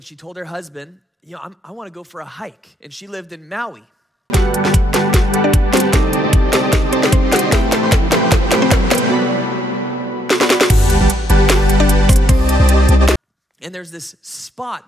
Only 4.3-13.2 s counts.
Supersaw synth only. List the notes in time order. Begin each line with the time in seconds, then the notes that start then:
4.34 G3 G4 B4 F#5 A5
4.65 G3 G4 B4 F#5 A5
4.94 G3 G4 B4 F#5 A5
5.93 C4 G4 D5 D#5 A5
6.24 C4 G4 D5 D#5 A5
6.53 C4 G4 D5 D#5 A5
7.03 C4 G4 D5 D#5 C6
7.52 A3 G4 B4 C5 A5
7.83 A3 G4 B4 C5 C6
8.12 A3 G4 B4 C5 G5
10.70 G3 G4 B4 F#5 A5
11.00 G3 G4 B4 F#5 A5
11.30 G3 G4 B4 F#5 A5
12.29 C4 G4 D5 D#5 A5
12.60 C4 G4 D5 D#5 A5
12.89 C4 G4 D5 D#5 A5